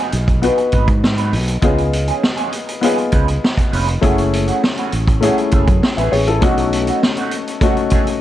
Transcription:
Already playing: B3 D#4 F#4 G#4
0.00 F#3
0.12 B1, muted clean electric guitar stroke, closed hi-hat
0.27 muted clean electric guitar stroke, kick, closed hi-hat
0.42 F#3 B3 D#4 F#4 G#4 B4, closed hi-hat
0.58 muted clean electric guitar stroke, closed hi-hat
0.72 G#1 F#3 B3 D#4 B4, kick, closed hi-hat
0.88 G#2, muted clean electric guitar stroke, kick, closed hi-hat
1.03 muted clean electric guitar stroke, snare
1.18 F#3 B3 D#4 B4, closed hi-hat
1.32 B1, muted clean electric guitar stroke, open hi-hat
1.48 muted clean electric guitar stroke, closed hi-hat
1.62 C#2 F3 B3 C#4 D#4 F4 G#4, kick, closed hi-hat
1.78 closed hi-hat
1.93 muted clean electric guitar stroke, closed hi-hat
2.08 F3 B3 C#4 G#4, closed hi-hat
2.23 muted clean electric guitar stroke, snare
2.37 F3 B3 C#4 G#4, closed hi-hat
2.52 muted clean electric guitar stroke, closed hi-hat
2.67 muted clean electric guitar stroke, closed hi-hat
2.81 F3 B3 C#4 D#4 F4 G#4, closed hi-hat
2.97 muted clean electric guitar stroke, closed hi-hat
3.12 C#2 F3 B3 C#4 B4, kick, closed hi-hat
3.28 muted clean electric guitar stroke, closed hi-hat
3.44 snare
3.57 muted clean electric guitar stroke, kick, closed hi-hat
3.72 F1 F3 B3 C#4 B4, open hi-hat
3.88 muted clean electric guitar stroke, closed hi-hat
4.01 F#1 E3 A3 C#4 E4 F#4 G#4, kick, closed hi-hat
4.18 closed hi-hat
4.33 muted clean electric guitar stroke, closed hi-hat
4.47 E3 A3 C#4 F#4, closed hi-hat
4.63 muted clean electric guitar stroke, snare
4.77 E3 A3 C#4 F#4, closed hi-hat
4.92 A1, muted clean electric guitar stroke, closed hi-hat
5.08 muted clean electric guitar stroke, kick, closed hi-hat
5.21 E3 A3 C#4 E4 F#4 G#4, closed hi-hat
5.38 muted clean electric guitar stroke, closed hi-hat
5.51 F#1 E3 A3 C#4 G#4, kick, closed hi-hat
5.67 F#2, muted clean electric guitar stroke, kick, closed hi-hat
5.83 muted clean electric guitar stroke, snare
5.97 A1 E3 A3 C#4 G#4 B4 E5, closed hi-hat
6.12 A1 G#4 C#5, muted clean electric guitar stroke, open hi-hat
6.28 E4 A4, muted clean electric guitar stroke, closed hi-hat
6.41 B1 F#3 A3 C#4 D#4 F#4, kick, closed hi-hat
6.58 closed hi-hat
6.73 muted clean electric guitar stroke, closed hi-hat
6.87 F#3 A3 D#4 F#4, closed hi-hat
7.03 muted clean electric guitar stroke, snare
7.17 F#3 A3 D#4 F#4, closed hi-hat
7.31 muted clean electric guitar stroke, closed hi-hat
7.47 muted clean electric guitar stroke, closed hi-hat
7.61 F#3 A3 C#4 D#4 F#4, kick, closed hi-hat
7.77 muted clean electric guitar stroke, closed hi-hat
7.90 F#3 A3 D#4 G#4, kick, closed hi-hat
8.07 muted clean electric guitar stroke, closed hi-hat

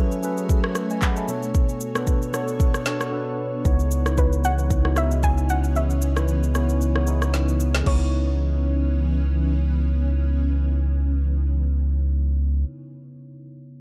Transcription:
Already playing: F#3 A3 C#4 F#4 G#4 A4 B4 C#5 E5 G#5
0.12 shaker
0.22 F#3 C#4 G#4 A4 B4, shaker
0.37 shaker
0.49 kick, shaker
0.64 cross-stick
0.75 cross-stick, shaker
0.90 D#5 G#5, shaker
1.02 F#5 B5, kick, clap, shaker
1.17 E5 A5, shaker
1.28 B2 B3 D4 A4 C#5, shaker
1.43 shaker
1.55 kick, shaker
1.69 shaker
1.81 shaker
1.95 B2 B3 D4 A4 B4, cross-stick, shaker
2.07 kick, shaker
2.22 shaker
2.33 B2 B3 D4 A4 C#5, cross-stick, shaker
2.48 shaker
2.60 kick, shaker
2.74 cross-stick, shaker
2.85 B2 B3 D4 A4 C#5, snare, shaker
3.01 cross-stick, shaker
3.12 B2 B3 D4 A4 B4
3.64 C#2 C#3 E3 B3 C#4 D#4 E4 C#5, kick, shaker
3.79 shaker
3.91 shaker
4.05 C#3 B3 D#4 E4 C#5, cross-stick, shaker
4.18 B4, kick, shaker
4.33 shaker
4.43 C#3 B3 D#4 E4 C#5 F#5, shaker
4.59 shaker
4.70 kick, shaker
4.84 C#3 B3 D#4 E4 F#4, cross-stick
4.96 C#3 B3 D#4 E4 D#5 E5, cross-stick, shaker
5.11 shaker
5.23 G#5, kick, shaker
5.38 shaker
5.49 F#5, shaker
5.64 shaker
5.75 C#3 B3 C#4 E4 C#5 E5, shaker
5.90 shaker
6.02 shaker
6.16 C#3 B3 C#4 E4 B4, cross-stick, shaker
6.28 shaker
6.43 shaker
6.54 C#3 B3 C#4 E4 C#5, cross-stick, shaker
6.69 shaker
6.81 shaker
6.95 C#3 B3 D#4 E4 C#5, cross-stick
7.06 C#3 B3 D#4 E4 G#4, shaker
7.22 cross-stick, shaker
7.34 snare, shaker
7.48 shaker
7.60 shaker
7.75 snare, shaker
7.82 C#3 B3
7.86 C#2 E3 B3 C#4 D#4 E4 C#5, kick, crash
7.91 C#5

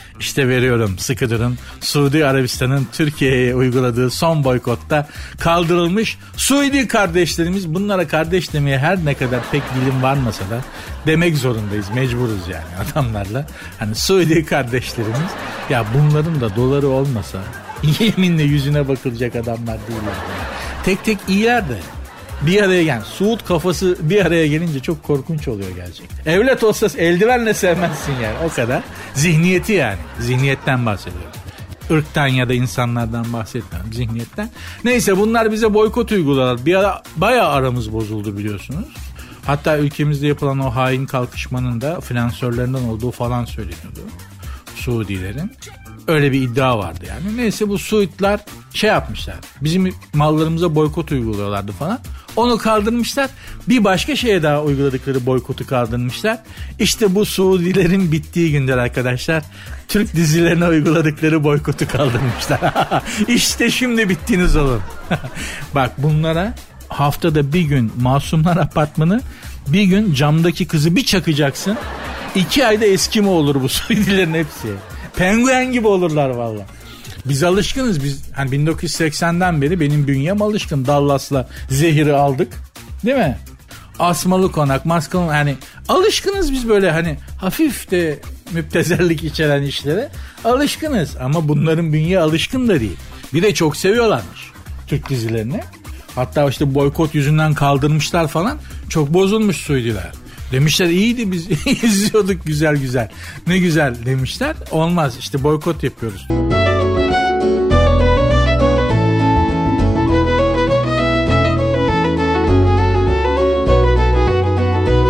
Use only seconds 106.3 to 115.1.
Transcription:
Already playing: B1
106.36 G#3 B3 E4
106.50 F#1 F#3 A3 C#4 F#4 E5 E6
106.67 A3 C#4 F#4 D5 D6
106.79 F#3 A3 C#4 F#4 C#5 C#6
106.96 C#2 A3 C#4 F#4 E5 E6
107.09 C#2 F#3 A3 C#4 F#4 F#5 F#6
107.27 A3 C#4 F#4
107.40 F#3 A3 C#4 F#4
107.56 A3 C#4 F#4
107.70 E1 E3 G#3 B3 D4 D5 D6
107.86 G#3 B3 D4 C#5
107.99 E3 G#3 B3 D4 B4 B5
108.16 B1 G#3 B3 D4 C#5 C#6
108.29 B1 E3 G#3 B3 D4 D5 D6
108.46 G#3 B3 D4 E5 E6
108.59 E3 G#3 B3 D4 C#5 C#6
108.76 G#3 B3 D4 B4
108.89 A1 A2 E3 A3 C#4 E4 A4 A5
109.06 A3 C#4 E4
109.17 A2 E3 A3 C#4 A5 B5
109.21 E4
109.36 E2 A3 C#4 E4
109.47 E2 E3 A3 C#4 G#5 A5
109.52 E4
109.65 G#1 A3 C#4 E4
109.78 F#1 A2 E3 A3 C#4 E4
109.95 E1 A3 C#4 E4 A4 A5
110.06 E1 E3 G#3 B3 E4 B4 B5 C#6
110.24 G#3 B3 E4 B4 B5
110.38 E3 G#3 B3 E4 C#5 C#6
110.54 G#3 B3 E4 B4 B5
110.67 B1 E3 G#3 B3 E4 C#5 C#6
110.84 G#3 B3 E4 D#5 D#6
110.98 E3 G#3 B3 E4 E5 E6
111.13 G#3 B3 E4
111.27 E1 E3 A3 C#4 E4 E5 E6
111.44 A3 C#4 E4 D#5 D#6
111.58 E3 A3 C#4 E4 C#5 C#6
111.74 A3 C#4 E4 B4 B5
111.87 E2 E3 A3 C#4 E4 A4 A5
112.03 C#4 E4 B4 B5
112.07 A3
112.17 E3 A3 C#4 E4 A4 A5
112.34 A3 C#4 E4 F#4 F#5
112.44 F#1 F#3 G#4 A4 G#5
112.48 A3 C#4 F#4
112.64 A3 F#4 G#4 G#5
112.77 F#3 A3 C#4 F#4 A4 A5
112.94 A3 C#4 F#4 G#4 G#5
113.07 C#2 F#3 A3 C#4 F#4 A4 A5
113.24 A3 C#4 F#4 B4
113.37 F#3 A3 C#4 F#4 C#5 C#6
113.54 A3 C#4 F#4
113.66 B1 B3 D#4 F#4 B4 C#5 C#6
113.83 D#4 F#4 B4 B5
113.96 B3 D#4 F#4 A4 B4 A5
114.12 D#4 F#4 G#4 B4 G#5
114.26 F#2 B3 D#4 F#4 B4 F#5
114.43 D#4 F#4 G#4 B4 G#5
114.56 B3 D#4 F#4 B4 F#5
114.72 D#4 F#4 A4 B4 A5
114.84 B1 B3 D#4 F#4 B4 B5
115.02 D#4 F#4 B4

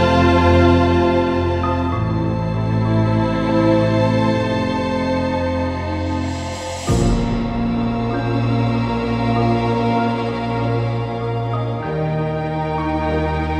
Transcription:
Already playing: F1 F2 C3 A3 C4 F4 C5 A5 F6 F#6
0.38 F2
1.31 F2
1.62 F2 D#6
1.92 A1 A2 C3 A3 C4 E4 C5 A5 C7
2.24 A2
2.54 A2 C#7
2.85 A2
3.16 A2
3.48 A2 C5
3.79 A2
4.09 A2
4.40 F1 F2 D#4, cymbal swell
4.72 F2
5.02 F2
5.34 F2
5.64 F2
5.95 F2
6.26 F2
6.87 A#1 A#2 A#3 C#4 F4 A#4 F5 A#5 E6, impact
7.19 A#3
7.50 A#2
7.81 A#2
8.11 A#2 A#3 C#4 F4 G6
8.42 A#2
8.74 A#2
9.05 A#2
9.35 A#2 A#3 C#4 F4
9.66 A#3
9.98 A#2 F6
10.29 A#2
10.59 A#2 A#3 C#4 F4
10.90 A#2
11.21 A#2
11.52 A#2 D#5 D#6
11.83 D#2 A#2 D#3 G3 A#3 D#4 A#4 G5
12.13 D#4
12.44 D#3
12.75 D#3 C#6
13.07 A#2 D#3 G3 A#3 D#4
13.37 D#3

